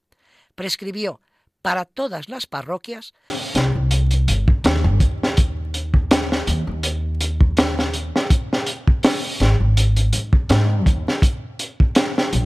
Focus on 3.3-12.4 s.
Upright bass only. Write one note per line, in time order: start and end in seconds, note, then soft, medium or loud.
3.55 3.73 C2 medium
3.75 4.25 C2 medium
4.28 4.46 G1 medium
4.64 4.86 D#2 loud
4.84 4.99 G1 loud
5.00 6.44 D#2 medium
6.47 6.65 D#2 loud
6.67 8.10 D#2 medium
9.40 9.58 G#1 loud
9.60 10.10 G#1 medium
10.13 10.31 G#2 medium
10.50 10.86 G#2 loud
10.86 11.04 D#2 medium
12.33 12.45 A#1 loud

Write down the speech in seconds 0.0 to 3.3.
prescribió para todas las parroquias